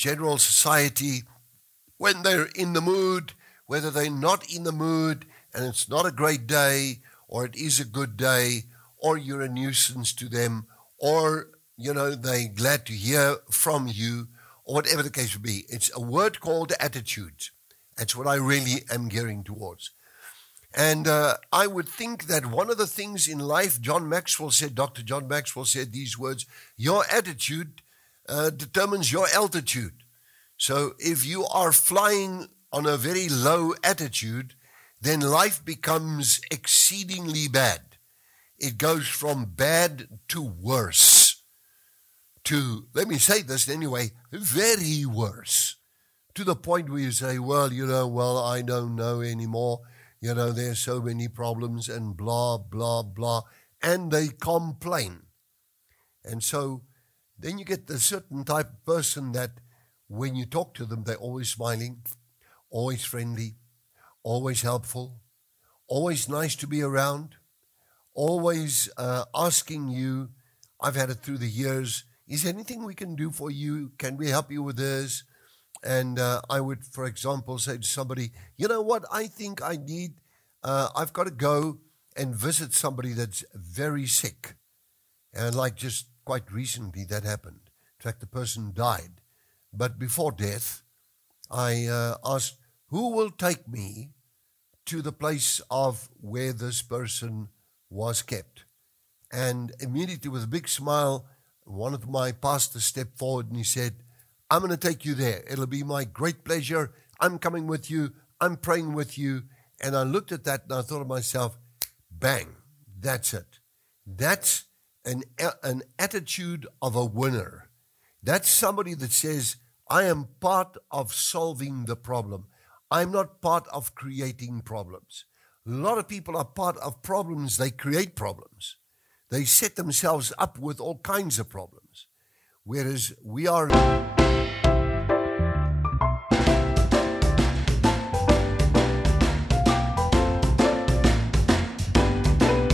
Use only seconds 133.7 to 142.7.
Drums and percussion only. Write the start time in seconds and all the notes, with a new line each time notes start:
133.74 kick, snare
134.18 kick, snare, crash
134.64 kick
136.31 snare
136.39 snare
136.46 kick, snare, closed hi-hat
136.76 kick, closed hi-hat
136.91 snare, closed hi-hat
137.22 kick, closed hi-hat
137.38 kick, snare, closed hi-hat
137.54 snare
137.67 kick, closed hi-hat
137.84 snare, closed hi-hat
138.14 closed hi-hat
138.29 kick, snare, closed hi-hat
138.59 kick, closed hi-hat
138.75 snare, closed hi-hat
139.05 kick, closed hi-hat
139.21 kick, snare, closed hi-hat
139.50 kick, closed hi-hat
139.66 snare, closed hi-hat
139.97 closed hi-hat
140.12 kick, snare, closed hi-hat
140.42 kick, closed hi-hat
140.58 snare, closed hi-hat
140.88 kick, closed hi-hat
141.04 kick, snare, closed hi-hat
141.33 kick, closed hi-hat
141.48 snare, closed hi-hat
141.79 closed hi-hat
141.95 kick, snare, closed hi-hat
142.24 kick, closed hi-hat
142.40 snare, closed hi-hat